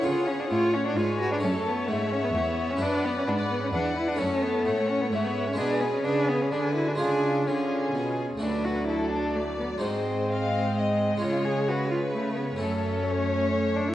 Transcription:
X:1
M:3/4
L:1/16
Q:1/4=129
K:F#m
V:1 name="Violin section"
f8 g4 | a4 f8 | f8 d4 | a4 f4 f4 |
g4 g4 g4 | g4 g6 z2 | d12 | ^d12 |
c12- | c12 |]
V:2 name="Violin section"
c4 c4 B4 | A4 e8 | d4 d4 f4 | c4 c4 e4 |
B4 B4 B4 | G4 G6 z2 | B4 A4 d4 | ^B4 ^e4 ^d4 |
c4 B8 | A4 c8 |]
V:3 name="Viola section"
G4 c4 c4- | c12 | B8 B4 | A8 c4 |
G4 G4 G2 F2 | ^E4 E6 z2 | F,12 | G,12- |
G,12 | A,12 |]
V:4 name="Cello"
^E2 C D E2 C D E2 F D | C2 B,2 A,2 C B, A, B,2 C | D2 B, C D2 B, C D2 E D | C2 B,2 A,2 C B, A, B,2 C |
D2 B, C D2 B, C D2 E D | D4 C6 z2 | D2 F2 E2 D2 A,2 B,2 | ^B,12 |
^E2 G2 F2 E2 A,2 B,2 | C8- C2 D E |]
V:5 name="Harpsichord"
[B,C]12 | [A,C]4 z8 | [B,F]12 | [A,CF]12 |
[G,B,G]12 | [G,^EG]12 | [A,DF]12 | [G,^DF]12 |
[G,C]12 | [A,C]12 |]
V:6 name="Harpsichord" clef=bass
C,4 A,,4 G,,4 | F,,4 G,,4 E,,4 | F,,4 G,,4 E,,4 | F,,4 A,,4 G,,4 |
B,,4 C,4 D,4 | C,4 D,4 B,,4 | D,,12 | G,,12 |
C,12 | F,,12 |]
V:7 name="Cello section" clef=bass
C,4 A,,4 G,,4 | F,,4 G,,4 E,,4 | F,,4 G,,4 E,,4 | F,,4 A,,4 G,,4 |
B,,4 C,4 D,4 | C,4 D,4 B,,4 | D,,12 | G,,12 |
C,12 | F,,12 |]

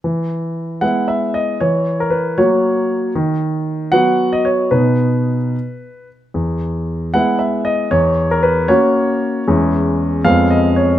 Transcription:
X:1
M:6/8
L:1/16
Q:3/8=77
K:E
V:1 name="Grand piano"
z6 f2 e2 d2 | c3 ^A B2 c6 | z6 f3 d c2 | B8- B2 z2 |
z6 f2 e2 d2 | c3 ^A B2 c6 | [K:C#dor] z6 ^e2 d2 c2 |]
V:2 name="Grand piano"
E,6 [G,B,E]6 | E,6 [F,^A,F]6 | D,6 [F,B,F]6 | [B,,B,D]6 z6 |
E,,6 [G,B,E]6 | E,,6 [^A,CF]6 | [K:C#dor] [E,,G,CE]6 [^E,,G,B,C]6 |]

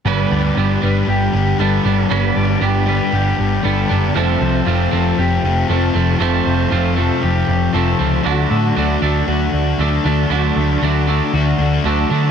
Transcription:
X:1
M:4/4
L:1/8
Q:1/4=117
K:G
V:1 name="Clean electric guitar"
B d G B G2 A2 | B d G B G2 A2 | A c =F A G2 A2 | A c =F A G2 A2 |
F A F A F2 A2 | F A F A F2 A2 |]
V:2 name="Overdriven electric guitar"
[G,,D,G,B,D]2 [D,G,B,D] [G,B,D]3 [D,G,B,D] [G,B,D] | [G,,D,G,B,D]2 [D,G,B,D] [G,B,D]3 [D,G,B,D] [G,B,D] | [=F,,C,=F,A,C]2 [C,F,A,C] [F,A,C]3 [C,F,A,C] [F,A,C] | [=F,,C,=F,A,C]2 [C,F,A,C] [F,A,C]3 [C,F,A,C] [F,A,C] |
[D,F,A,D]2 [D,F,A,D] [F,A,D]3 [D,F,A,D] [F,A,D] | [D,F,A,D]2 [D,F,A,D] [F,A,D]3 [D,F,A,D] [F,A,D] |]
V:3 name="Distorted electric guitar" clef=bass
[G,,D,G,] [D,G,] [G,,D,G,] [D,G,] [G,,D,G,] [D,G,] [G,,D,G,] [D,G,] | [G,,D,G,] [D,G,] [G,,D,G,] [D,G,] [G,,D,G,] [D,G,] [G,,D,G,] [D,G,] | [=F,,C,=F,] [C,F,] [F,,C,F,] [C,F,] [F,,C,F,] [C,F,] [F,,C,F,] [C,F,] | [=F,,C,=F,] [C,F,] [F,,C,F,] [C,F,] [F,,C,F,] [C,F,] [F,,C,F,] [C,F,] |
[D,A,D] [A,D] [D,A,D] [A,D] [D,A,D] [A,D] [D,A,D] [A,D] | [D,A,D] [A,D] [D,A,D] [A,D] [D,A,D] [A,D] [D,A,D] [A,D] |]
V:4 name="Picked electric bass" clef=bass
G,,, D,, G,,, G,,, G,,, G,,, G,,, G,,, | G,,, G,,, G,,,2 G,,, G,,, G,,, F,,, | =F,,, C,, F,,, F,,, F,,, F,,, F,,, F,,, | =F,,, F,,, F,,,2 F,,, F,,, F,,, ^C,, |
D,, A,, D,, D,, D,, D,, D,, D,, | D,, D,, D,,2 D,, D,, D,, D, |]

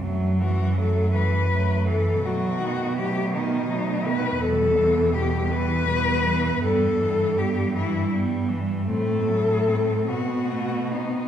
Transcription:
X:1
M:6/8
L:1/8
Q:3/8=54
K:Em
V:1 name="Cello"
z F A B2 A | F2 G ^D2 B | A2 G B3 | A2 G E z2 |
A3 F2 ^D |]
V:2 name="Cello"
A, F, A, F, A, F, | A, B, A, B, A, B, | G, B, G, B, G, B, | B, G, B, G, B, G, |
C A, C C B, C |]
V:3 name="Cello" clef=bass
F, E, F, E, F, E, | F, ^D, F, D, F, D, | B,, E, B,, E, B,, E, | G, E, G, E, G, E, |
A, F, A, B, A, B, |]
V:4 name="Cello" clef=bass
F,,6 | B,,6 | E,,6 | G,,6 |
A,,3 B,,3 |]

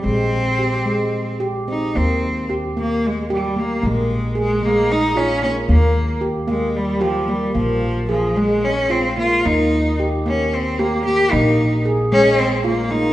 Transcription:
X:1
M:7/8
L:1/8
Q:1/4=113
K:Ebmix
V:1 name="Cello"
C4- C z E | C2 z B, A, G, B, | A,2 A, B, E D D | B,2 z A, G, F, G, |
F,2 F, A, D C F | E2 z D C B, G | E2 z D C B, E |]
V:2 name="Handpan"
A,2 G A,2 G C | B,2 G B,2 G B, | B,2 A A,2 F B, | B,2 G B,2 G B, |
B,2 A A,2 F B, | B,2 G B,2 G B, | B,2 A A,2 F B, |]
V:3 name="Upright bass" clef=bass
B,,,6- B,,, | E,,6- E,, | B,,,6- B,,, | E,,6- E,, |
B,,,6- B,,, | E,,6- E,, | B,,,6- B,,, |]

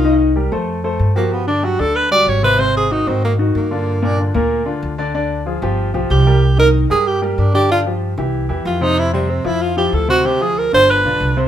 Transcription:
X:1
M:4/4
L:1/8
Q:1/4=188
K:Gm
V:1 name="Tenor saxophone"
F z6 B, | =B, D ^F A =B d ^c B | c _A E C B, z B,2- | B, D z6 |
z6 G2- | [K:Fdor] G B z A G B, D G | F z4 z F E | =E G, C E F G =A ^F |
G A B c =B3 z |]
V:2 name="Grand piano"
[E,Ee]2 [G,GB] [A,Ac]2 [A,Ac]2 [F,^FG]- | [F,^FG] [D,Dd] [^F,FG] [D,Dd]2 [G,FG]2 [C,Cc] | [C,Cc]2 [E,E_G] [E,EG]2 [E,EG]2 [D,DF]- | [D,DF] [B,,B,B] [D,DF] [B,,B,B]2 [D,DF]2 [D,Dd] |
[D,Dd]2 [F,F_A] [F,FG]2 [F,FG]2 [G,GB] | [K:Fdor] z [E,Ee]2 [G,GB]2 [G,GB]2 [D,Dd] | [D,Dd] [F,FG]2 [=E,=EG]2 [E,EG]2 [C,Cc]- | [C,Cc] [C,Cc]2 [F,=EF]2 [F,EF]2 [C,Cc] |
[C,Cc] [F,FA]2 [D,DF]2 [D,DF]2 [C,Cc] |]
V:3 name="Upright bass" clef=bass
C,,3 F,,3 G,,2- | G,,3 D,,3 _A,,,2- | _A,,,3 _A,,3 G,,2- | G,,3 D,,3 D,,2- |
D,,3 G,,,2 =B,,, C,,2- | [K:Fdor] C,,3 G,,3 G,,2- | G,,3 C,,2 =E,, F,,2- | F,,3 F,,3 D,,2- |
D,,3 G,,,2 =B,,, C,,2 |]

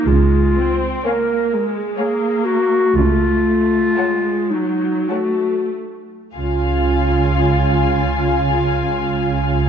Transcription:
X:1
M:3/4
L:1/8
Q:1/4=54
K:Db
V:1 name="Violin section"
z2 a2 a2 | z2 =a2 a2 | a6 |]
V:2 name="Violin section"
z2 [df]2 [df]2 | z2 [dg]2 [dg]2 | f6 |]
V:3 name="Clarinet"
F2 B z A G | F3 E G z | F6 |]
V:4 name="Viola section"
A, C B, A, B,2 | =A,2 _A, G, =A, z | F6 |]
V:5 name="Cello section" clef=bass
D,2 z4 | D,2 z4 | D,6 |]
V:6 name="Double bass section" clef=bass
D,,2 z4 | D,,2 z4 | D,,6 |]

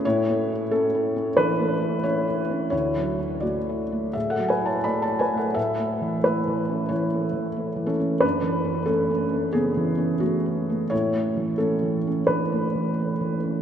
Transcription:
X:1
M:4/4
L:1/16
Q:1/4=89
K:A
V:1 name="Felt piano"
[Ec]4 [CA]4 [DB]4 [Ec]4 | [Ec]4 [Fd]4 [Ge] [Af] [Bg] [ca] [db] [ca] [Bg] [Af] | [Ae]4 [EB]4 [Ec]6 [CA]2 | [DB]4 [CA]4 [B,G]4 [A,F]4 |
[Ec]4 [CA]4 [DB]8 |]
V:2 name="Felt piano"
(3A,,2 A,2 E2- (3E2 E2 C2 (3E,2 A,2 E2 (3C2 E2 C2 | (3D,,2 F,2 E2 (3A,2 E2 A,2 (3A,,2 F,2 E2 (3A,2 E2 A,2 | (3A,,2 A,2 E,2 (3A,2 E,2 C2 (3E,2 A,2 E,2 (3A,2 E,2 C2 | (3F,,2 E,2 C2 (3A,2 C2 A,2 (3C,2 E,2 C2- (3C2 C2 A,2 |
(3A,,2 A,2 E,2 (3A,2 E,2 C2 (3E,2 A,2 E,2 (3A,2 E,2 C2 |]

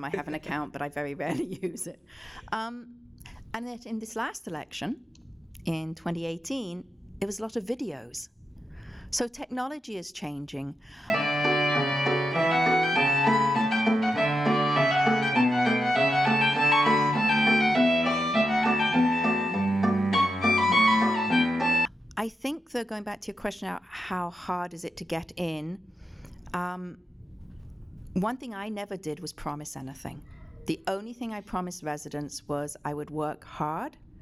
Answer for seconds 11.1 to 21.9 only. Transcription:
X:1
M:3/4
L:1/16
Q:1/4=100
K:D
V:1 name="Violin"
d8 e f2 g | a2 b2 a g2 f e2 d2 | e f2 g a f g f e f a g | a c' b2 a g2 f e2 d2 |
e f a g a4 z4 | c'2 d' b c' b2 a g2 a2 |]
V:2 name="Harpsichord"
z2 [DFA]4 [DFA]4 [DFA]2 | z2 [A,EA]4 [A,EA]2 z2 [A,FA]2 | z2 [A,GA]4 [A,GA]4 [A,GA]2 | z2 [A,FA]4 [A,FA]2 z2 [Gc]2 |
z2 [A,Fd]4 [A,Fd]4 [A,Fd]2 | z2 [A,Fd]4 [A,Fd]2 z2 [CGc]2 |]
V:3 name="Harpsichord" clef=bass
D,4 C,4 E,4 | C,4 A,,4 D,4 | C,4 B,,4 C,4 | D,4 D,,4 E,,4 |
D,,4 E,,4 G,,4 | F,,4 A,,4 E,,4 |]
V:4 name="Cello" clef=bass
D,4 C,4 E,4 | C,4 A,,4 D,4 | C,4 B,,4 C,4 | D,4 D,,4 E,,4 |
D,,4 E,,4 G,,4 | F,,4 A,,4 E,,4 |]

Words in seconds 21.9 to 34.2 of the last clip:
I think, though, going back to your question about how hard is it to get in, um, one thing I never did was promise anything. The only thing I promised residents was I would work hard